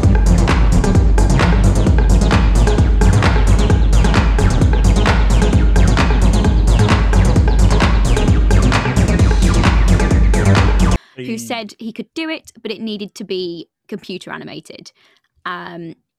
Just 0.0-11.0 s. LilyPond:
<<
  \new Staff \with { instrumentName = "Acid bass" } { \clef bass \time 4/4 \key g \phrygian \tempo 4 = 131 g,16 r16 f,16 bes,16 g,16 bes,16 f,16 g16 g,16 g,16 g,16 c16 f16 g,16 g,16 aes,16 | aes,16 ces16 fis,16 aes16 aes,16 aes,16 bes,16 aes16 aes,16 r16 fis,16 ces16 aes,16 ces16 fis,16 aes16 | aes,16 aes,16 bes,16 aes16 aes,16 r16 fis,16 ces16 aes,16 ces16 fis,16 aes16 aes,16 aes,16 bes,16 aes16 | aes,16 r16 fis,16 ces16 aes,16 ces16 fis,16 aes16 aes,16 aes,16 bes,16 aes16 aes,16 r16 fis,16 ces16 |
aes,16 ces16 fis,16 aes16 aes,16 aes,16 bes,16 aes16 aes,16 r16 fis,16 ces16 aes,16 ces16 fis,16 aes16 | g,16 r16 f,16 bes,16 g,16 bes,16 f,16 g16 g,16 g,16 aes,16 g16 g,16 r16 f,16 bes,16 | }
  \new Staff \with { instrumentName = "Analog synth bass" } { \clef bass \time 4/4 \key g \phrygian r8 g,,16 g,,16 r8 d,,16 d,,16 r8 g,,16 g,,16 r8 g,,16 g,,16 | r8 aes,,16 aes,,16 r8 aes,,16 aes,,16 r8 aes,,16 aes,16 r8 aes,,16 aes,,16 | r8 aes,,16 aes,,16 r8 ees,,16 ees,,16 r8 aes,,16 aes,,16 r8 aes,,16 aes,,16 | r8 aes,,16 aes,,16 r8 aes,,16 aes,,16 r8 aes,,16 aes,16 r8 aes,,16 aes,,16 |
r8 aes,,16 aes,,16 r8 ees,,16 ees,,16 r8 aes,,16 aes,,16 r8 bes,,16 bes,,16 | r8 g,,16 g,,16 r8 g,,16 g,,16 r8 g,,16 g,16 r8 g,,16 g,,16 | }
  \new DrumStaff \with { instrumentName = "Drums" } \drummode { \time 4/4 <hh bd>16 ss16 hho16 hh16 <hc hh bd ss>8 hho16 <hh ss>16 <hh bd>8 <hho ss>16 hh16 <hc hh bd>16 ss16 hho16 hh16 | <hh bd>16 ss16 hho16 hh16 <hc hh bd ss>8 hho16 <hh ss>16 <hh bd>8 <hho ss>16 hh16 <hc hh bd>16 ss16 hho16 hh16 | <hh bd ss>8 hho16 <hh ss>16 <hc hh bd>8 <hho ss>16 hh16 <hh bd>16 ss16 hho16 hh16 <hc hh bd ss>8 hho16 <hh ss>16 | <hh bd>8 <hho ss>16 hh16 <hc hh bd>16 ss16 hho16 hh16 <hh bd ss>8 hho16 <hh ss>16 <hc hh bd>8 <hho ss>16 hh16 |
<hh bd>16 ss16 hho16 <hc hh>16 <hc hh bd ss>8 hho16 <hh ss>16 <hh bd>8 <hho ss>16 hh16 <hc hh>16 ss16 hho16 hh16 | <cymc hh bd>16 ss16 <hho cymr>16 hh16 <hc hh bd ss>8 <hho cymr>16 <hh ss>16 <hh bd>8 <hho cymr ss>16 hh16 <hc hh bd>16 ss16 <hho cymr>16 hh16 | }
>>